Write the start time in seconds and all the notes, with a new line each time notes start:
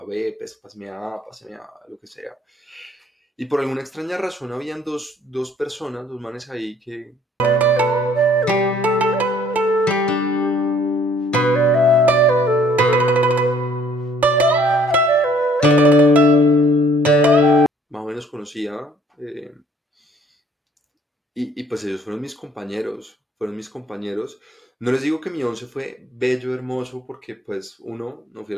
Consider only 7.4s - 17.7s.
Already playing: B2
7.41 B4 D5
7.59 D5
7.76 A4 B4
7.99 B4
8.14 D5
8.42 A4
8.47 G3 G4
8.83 A4
9.01 A4
9.13 D5
9.19 B4
9.48 B4
9.53 A4
9.87 G3 G4
10.08 D4
11.33 B2 B4
11.55 D5
11.74 E5
12.08 D5
12.29 B4
12.46 A4
12.78 B2 B4
12.87 A4
12.93 B4
13.00 B4
13.08 B4
13.16 B4
13.23 B4
13.30 B4
13.37 B4
14.23 D5
14.40 E5
14.50 A5 B5
14.56 G5
14.87 E5 G5
14.94 E5
15.07 D5
15.23 B4
15.60 D3 D5
15.64 D5
15.71 D5
15.78 D5
15.85 D5
15.92 D5
15.99 D5
16.16 E5
17.05 D3 D5
17.23 E5
17.41 G5